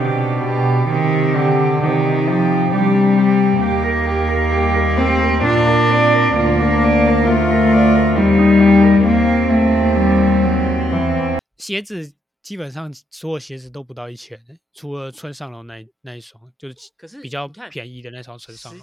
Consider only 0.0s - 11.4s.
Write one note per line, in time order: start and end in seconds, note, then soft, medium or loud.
0.00 0.77 B2 soft
0.00 0.42 C3 medium
0.00 0.88 D4 medium
0.00 0.39 G4 soft
0.40 0.87 B2 medium
0.40 0.86 G4 soft
0.86 1.72 C3 medium
0.86 1.35 D#3 medium
0.86 1.83 C4 medium
0.86 1.34 G4 soft
1.34 1.84 D3 medium
1.34 1.81 G4 soft
1.81 2.63 C3 medium
1.81 2.29 D#3 medium
1.81 2.72 D#4 medium
1.81 2.27 G4 soft
2.28 2.73 F3 medium
2.28 2.72 G4 soft
2.72 3.51 C3 medium
2.72 3.59 G3 medium
2.72 3.19 D4 medium
2.72 3.16 G4 soft
3.16 3.61 C4 medium
3.16 3.60 G4 soft
3.60 5.44 D#2 medium
3.60 4.52 A#3 medium
3.60 4.98 A#3 medium
3.60 3.85 G4 medium
3.83 4.07 A#4 soft
4.06 4.30 G4 soft
4.29 4.53 A#4 soft
4.51 4.98 G3 medium
4.51 4.75 G4 medium
4.74 5.00 A#4 soft
4.96 5.45 A3 medium
4.96 5.42 C4 medium
4.96 5.22 G4 soft
5.20 5.44 A#4 soft
5.43 6.36 A#2 medium
5.43 5.89 A#3 medium
5.43 6.35 D4 medium
5.43 5.69 F4 soft
5.67 5.92 A#4 soft
5.89 6.36 C4 medium
5.89 6.15 D5 medium
6.13 6.36 A#4 soft
6.35 8.18 D2 medium
6.35 7.29 A#3 medium
6.35 7.27 D4 medium
6.35 6.62 F4 soft
6.60 6.85 A#4 soft
6.84 7.09 D5 soft
7.07 7.29 A#4 soft
7.26 8.17 A3 medium
7.26 8.17 F4 medium
7.26 7.52 F4 soft
7.51 7.74 A#4 soft
7.72 7.97 D5 soft
7.95 8.14 A#4 soft
8.15 9.04 D#2 medium
8.15 9.04 G3 medium
8.15 8.39 C4 medium
8.15 9.04 D#4 medium
8.38 8.62 D#4 soft
8.60 8.85 G4 soft
8.83 9.05 A#4 soft
9.04 10.94 D#2 medium
9.04 9.50 A#3 medium
9.04 11.39 C4 medium
9.04 10.88 C4 medium
9.49 9.97 A3 medium
9.95 10.44 G3 medium
10.42 10.94 F#3 medium
10.92 11.39 E2 soft
10.92 11.39 E3 medium
10.92 11.39 C4 soft